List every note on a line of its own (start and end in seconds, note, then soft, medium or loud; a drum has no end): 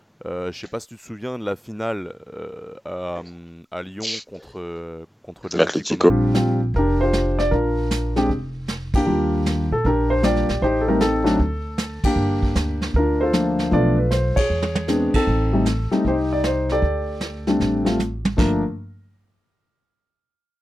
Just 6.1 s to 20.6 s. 6.10 6.70 A#1 medium
6.10 6.33 G3 medium
6.10 6.33 C4 medium
6.10 6.34 D4 medium
6.10 6.34 F4 medium
6.10 6.58 G4 medium
6.34 6.58 G3 medium
6.34 6.58 C4 medium
6.34 6.59 D4 soft
6.34 6.59 F4 medium
6.34 snare medium
6.34 hi-hat pedal soft
6.74 7.48 F1 medium
6.74 7.01 G4 medium
6.74 6.99 A#4 medium
6.74 brush sweep soft
6.74 kick soft
6.78 7.50 D4 medium
7.01 7.50 F4 medium
7.01 7.50 G4 medium
7.01 7.40 C5 medium
7.13 snare medium
7.13 hi-hat pedal soft
7.39 7.51 D5 medium
7.39 snare soft
7.51 8.26 A#1 medium
7.51 8.15 D4 medium
7.51 8.26 F4 medium
7.51 8.12 A#4 medium
7.51 brush sweep soft
7.51 kick soft
7.91 snare medium
7.91 hi-hat pedal medium
8.16 8.28 G#3 medium
8.16 8.28 C4 medium
8.16 8.29 D4 medium
8.16 8.29 G4 medium
8.16 snare soft
8.29 9.03 F1 medium
8.29 brush sweep soft
8.29 kick soft
8.68 snare medium
8.68 hi-hat pedal medium
8.94 9.05 A#3 medium
8.94 9.06 D4 medium
8.94 9.68 G4 medium
8.94 kick medium
8.94 ride medium
9.06 9.67 D#2 medium
9.06 9.66 G3 medium
9.06 9.66 A#3 medium
9.06 9.66 D4 medium
9.06 9.67 F4 medium
9.06 brush sweep soft
9.46 snare medium
9.46 hi-hat pedal medium
9.71 9.84 A#2 medium
9.71 9.85 A4 medium
9.84 10.45 A#1 medium
9.84 10.22 D4 medium
9.84 10.24 G4 medium
9.84 10.12 A#4 medium
9.84 brush sweep soft
9.84 kick soft
10.10 10.24 C5 medium
10.23 10.46 G3 medium
10.23 10.46 A#3 medium
10.23 10.47 D4 medium
10.23 10.47 F4 medium
10.23 10.61 G4 medium
10.23 10.64 D5 loud
10.23 snare medium
10.23 hi-hat pedal soft
10.36 snare soft
10.49 10.61 A#1 medium
10.49 snare soft
10.62 11.36 A1 medium
10.62 10.88 D#4 medium
10.62 11.37 G4 medium
10.62 10.80 C5 medium
10.62 brush sweep soft
10.62 kick soft
10.81 10.88 A4 medium
10.88 10.99 G3 medium
10.88 11.00 A3 medium
10.88 11.00 C4 medium
10.88 11.00 D#4 medium
10.88 11.02 A#4 medium
11.01 11.24 C4 medium
11.01 11.38 D#4 medium
11.01 12.07 A4 loud
11.01 snare medium
11.01 hi-hat pedal medium
11.24 11.37 F#3 medium
11.24 11.37 A3 medium
11.24 11.38 C4 medium
11.24 11.38 D4 medium
11.24 snare soft
11.39 12.00 D2 medium
11.39 brush sweep soft
11.39 kick soft
11.78 snare medium
11.78 hi-hat pedal medium
12.04 12.92 A#3 medium
12.04 12.92 D4 medium
12.04 12.91 G4 medium
12.04 muted upright bass stroke soft
12.04 kick medium
12.04 ride medium
12.16 12.53 G1 medium
12.16 brush sweep soft
12.43 kick medium
12.55 12.92 D2 medium
12.55 snare medium
12.55 hi-hat pedal medium
12.82 snare soft
12.94 13.68 D2 medium
12.94 13.21 F4 medium
12.94 13.22 A#4 medium
12.94 brush sweep soft
12.94 kick soft
12.98 13.32 D4 medium
13.21 13.70 F4 medium
13.21 13.70 A4 medium
13.21 13.74 C5 medium
13.32 13.70 F3 medium
13.32 13.71 A3 soft
13.32 13.72 A#3 soft
13.32 13.72 D4 medium
13.32 snare medium
13.32 hi-hat pedal medium
13.59 snare soft
13.71 14.33 B1 medium
13.71 13.95 F3 medium
13.71 13.95 A3 medium
13.71 13.96 B3 medium
13.71 13.96 D4 medium
13.71 14.47 F4 medium
13.71 13.97 D5 medium
13.71 brush sweep soft
13.71 kick soft
13.75 14.47 A4 medium
13.98 14.10 B4 medium
14.11 14.35 C5 medium
14.11 snare medium
14.11 hi-hat pedal medium
14.36 15.11 G#4 medium
14.36 15.10 C#5 medium
14.36 muted upright bass stroke soft
14.36 kick medium
14.36 ride medium
14.50 15.10 E2 medium
14.62 high tom medium
14.75 high tom medium
14.88 15.11 G#3 medium
14.88 15.12 B3 medium
14.88 15.12 C4 soft
14.88 15.12 D4 medium
14.88 snare soft
14.88 hi-hat pedal medium
15.14 15.53 C4 medium
15.14 15.53 D#4 medium
15.14 15.89 A4 medium
15.14 muted upright bass stroke soft
15.14 kick medium
15.14 crash medium
15.27 15.88 A1 medium
15.27 brush sweep soft
15.27 kick soft
15.53 15.65 G3 medium
15.53 15.65 A3 medium
15.53 15.65 C4 medium
15.53 15.66 D#4 medium
15.66 snare medium
15.66 hi-hat pedal medium
15.91 16.03 G3 medium
15.91 16.04 A3 medium
15.91 16.04 C4 medium
15.91 16.04 D#4 medium
15.91 snare soft
16.05 16.79 C2 medium
16.05 16.80 D#4 medium
16.05 16.70 G4 medium
16.05 16.13 C5 medium
16.05 brush sweep soft
16.05 kick soft
16.33 16.45 D5 medium
16.44 16.72 C5 medium
16.44 snare medium
16.44 hi-hat pedal soft
16.69 17.96 G4 medium
16.69 17.96 A4 medium
16.69 17.96 D5 medium
16.69 snare soft
16.82 17.56 D2 medium
16.82 brush sweep soft
16.82 kick soft
17.21 snare medium
17.21 hi-hat pedal soft
17.47 17.83 G3 medium
17.47 17.84 A3 medium
17.47 17.84 C4 medium
17.47 17.84 D4 medium
17.47 snare soft
17.60 18.34 A1 medium
17.60 snare soft
17.85 17.97 G3 medium
17.85 17.97 A3 medium
17.85 17.98 C4 medium
17.85 17.98 F4 medium
17.85 snare medium
18.00 hi-hat pedal soft
18.00 high tom medium
18.25 high tom medium
18.37 18.62 G1 medium
18.37 18.60 F3 medium
18.37 18.61 A3 medium
18.37 18.61 A#3 medium
18.37 18.61 D4 medium
18.37 18.63 A#4 medium
18.37 kick medium
18.37 snare medium
18.37 crash medium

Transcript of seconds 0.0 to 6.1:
Euh, je sais pas si tu te souviens de la finale euh, à, à Lyon contre, contre l'Atlético.